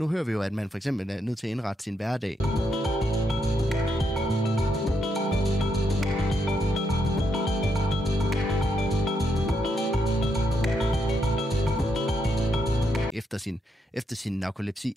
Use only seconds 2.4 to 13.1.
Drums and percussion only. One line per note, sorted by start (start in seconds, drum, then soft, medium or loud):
2.44 high conga medium
2.44 low woodblock medium
2.44 shaker soft
2.56 kick loud
2.56 low conga medium
2.56 shaker medium
2.73 shaker soft
2.84 kick medium
2.84 low woodblock medium
2.84 shaker medium
3.01 low conga medium
3.01 shaker soft
3.13 shaker medium
3.30 high conga medium
3.30 low woodblock medium
3.30 shaker soft
3.43 shaker medium
3.59 low conga medium
3.59 shaker soft
3.71 finger snap medium
3.71 low woodblock medium
3.71 shaker medium
3.87 shaker soft
4.00 kick medium
4.00 high conga medium
4.00 shaker medium
4.16 low woodblock medium
4.16 shaker soft
4.30 shaker medium
4.46 shaker soft
4.57 low woodblock medium
4.57 shaker medium
4.74 high conga medium
4.74 shaker soft
4.87 kick loud
4.87 low conga medium
4.87 shaker medium
5.03 shaker soft
5.15 low woodblock medium
5.15 shaker medium
5.31 low conga medium
5.31 shaker soft
5.45 shaker medium
5.60 high conga medium
5.60 low woodblock medium
5.60 shaker soft
5.74 shaker medium
5.90 low conga medium
5.90 shaker medium
6.02 finger snap medium
6.02 low woodblock medium
6.02 shaker medium
6.19 shaker soft
6.32 kick loud
6.32 high conga medium
6.32 shaker medium
6.47 low woodblock medium
6.47 shaker soft
6.60 shaker medium
6.76 shaker soft
6.89 low woodblock medium
6.89 shaker medium
7.05 high conga medium
7.05 shaker soft
7.17 kick loud
7.17 low conga medium
7.17 shaker medium
7.34 low woodblock medium
7.34 shaker soft
7.47 kick medium
7.47 shaker medium
7.63 low conga medium
7.63 shaker soft
7.75 low woodblock medium
7.75 shaker medium
7.91 high conga medium
7.91 shaker soft
8.06 shaker medium
8.20 low conga medium
8.20 low woodblock medium
8.20 shaker medium
8.32 finger snap medium
8.32 shaker medium
8.50 shaker soft
8.61 kick loud
8.61 high conga medium
8.61 low woodblock medium
8.61 shaker medium
8.78 shaker soft
8.91 shaker medium
9.07 low woodblock medium
9.07 shaker soft
9.20 shaker medium
9.36 high conga medium
9.36 shaker soft
9.49 kick loud
9.49 low conga medium
9.49 low woodblock medium
9.49 shaker medium
9.65 shaker soft
9.77 shaker medium
9.93 low conga medium
9.93 low woodblock medium
9.93 shaker medium
10.06 shaker medium
10.23 high conga medium
10.23 shaker soft
10.35 low woodblock medium
10.35 shaker medium
10.51 low conga medium
10.51 shaker soft
10.64 finger snap medium
10.64 shaker medium
10.80 low woodblock medium
10.80 shaker soft
10.93 kick loud
10.93 high conga medium
10.93 shaker medium
11.09 shaker soft
11.23 low woodblock medium
11.23 shaker medium
11.39 shaker soft
11.51 shaker medium
11.67 high conga medium
11.67 low woodblock medium
11.67 shaker medium
11.79 kick loud
11.79 low conga medium
11.79 shaker medium
11.95 shaker soft
12.08 kick medium
12.08 low woodblock medium
12.08 shaker medium
12.24 low conga medium
12.24 shaker soft
12.37 shaker medium
12.53 high conga medium
12.53 low woodblock medium
12.53 shaker soft
12.66 shaker medium
12.82 low conga medium
12.82 shaker soft
12.95 finger snap medium
12.95 low woodblock medium
12.95 shaker medium